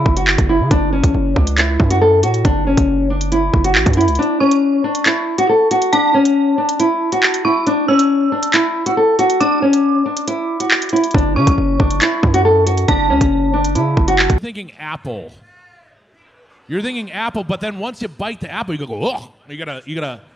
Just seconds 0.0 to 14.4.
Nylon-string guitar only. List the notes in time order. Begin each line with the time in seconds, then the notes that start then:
Already playing: E4
0.17 F#4
0.49 E4
0.71 D4
0.93 C#4
1.36 D4
1.58 E4
1.91 F#4
2.01 A4
2.23 F#4
2.45 D4
2.67 C#4
3.10 D4
3.32 E4
3.65 F#4
3.97 E4
4.19 D4
4.41 C#4
4.84 D4
5.06 E4
5.38 F#4
5.49 A4
5.71 F#4
5.93 D4
6.14 C#4
6.58 D4
6.80 E4
7.12 F#4
7.45 E4
7.67 D4
7.88 C#4
8.32 D4
8.54 E4
8.86 F#4
8.97 A4
9.19 F#4
9.41 D4
9.62 C#4
10.06 D4
10.28 E4
10.60 F#4
10.93 E4
11.15 D4
11.36 C#4
11.80 D4
12.01 E4
12.34 F#4
12.45 A4
12.67 F#4
12.88 D4
13.10 C#4
13.54 D4
13.75 E4
14.08 F#4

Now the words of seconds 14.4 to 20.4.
thinking apple. You're thinking apple, but then once you bite the apple, you go, oh, you gotta, you gotta,